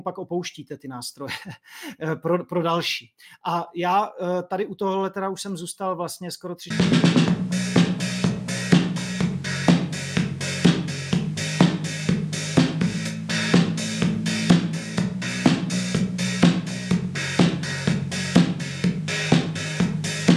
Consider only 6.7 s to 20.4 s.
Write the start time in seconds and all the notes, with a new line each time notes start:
6.80 A1, kick, snare
6.92 snare
7.03 A1, snare
7.16 snare
7.28 B1, kick, closed hi-hat
7.51 B1, open hi-hat
7.76 B1, kick, snare, closed hi-hat
7.99 B1, open hi-hat
8.24 B1, kick, closed hi-hat
8.48 B1, open hi-hat
8.72 B1, kick, snare, closed hi-hat
8.96 B1, open hi-hat
9.20 F#1, kick, closed hi-hat
9.44 F#1, open hi-hat
9.68 F#1, kick, snare, closed hi-hat
9.93 F#1, open hi-hat
10.17 F#1, kick, closed hi-hat
10.41 F#1, open hi-hat
10.64 F#1, kick, snare, closed hi-hat
10.88 F#1, open hi-hat
11.13 G#1, kick, closed hi-hat
11.37 G#1, open hi-hat
11.60 G#1, kick, snare, closed hi-hat
11.84 G#1, open hi-hat
12.09 G#1, kick, closed hi-hat
12.32 G#1, open hi-hat
12.57 G#1, kick, snare, closed hi-hat
12.81 A1, kick, open hi-hat
13.05 closed hi-hat
13.29 A1, open hi-hat
13.53 A1, kick, snare, closed hi-hat
13.77 A1, open hi-hat
14.02 A1, kick, closed hi-hat
14.26 A1, open hi-hat
14.50 A1, kick, snare, closed hi-hat
14.73 A1, open hi-hat
14.97 B1, kick, closed hi-hat
15.22 B1, open hi-hat
15.46 B1, kick, snare, closed hi-hat
15.70 B1, open hi-hat
15.94 B1, kick, closed hi-hat
16.18 B1, open hi-hat
16.42 B1, kick, snare, closed hi-hat
16.67 B1, open hi-hat
16.91 F#1, kick, closed hi-hat
17.15 F#1, open hi-hat
17.39 F#1, kick, snare, closed hi-hat
17.63 F#1, open hi-hat
17.87 F#1, kick, closed hi-hat
18.11 F#1, open hi-hat
18.35 F#1, kick, snare, closed hi-hat
18.60 F#1, open hi-hat
18.84 G#1, kick, closed hi-hat
19.08 G#1, open hi-hat
19.32 G#1, kick, snare, closed hi-hat
19.55 G#1, open hi-hat
19.80 G#1, kick, closed hi-hat
20.04 G#1, open hi-hat
20.28 G#1, kick, snare, closed hi-hat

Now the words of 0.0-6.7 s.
pak opouštíte ty nástroje eh, pro, pro další. A já tady u tohohle teda už jsem zůstal vlastně skoro tři